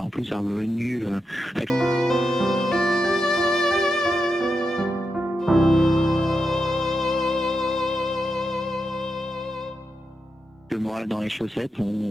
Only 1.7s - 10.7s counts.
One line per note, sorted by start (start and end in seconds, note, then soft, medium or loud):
1.70 5.45 C3 soft
1.70 2.11 B4 soft
1.80 2.28 F4 soft
2.09 2.59 B3 soft
2.09 2.74 C5 soft
2.40 2.91 G3 soft
2.72 3.24 F4 soft
2.72 4.79 D5 soft
3.04 3.57 G4 soft
3.37 3.71 F4 soft
3.71 4.27 G4 soft
4.05 4.63 F4 soft
4.40 5.00 B3 soft
4.78 5.35 G3 soft
5.15 5.48 F4 soft
5.46 9.63 C2 soft
5.46 9.64 G2 soft
5.46 9.64 E3 soft
5.46 9.64 G3 soft
5.46 9.64 C4 soft
5.46 9.64 E4 soft
5.46 9.62 C5 soft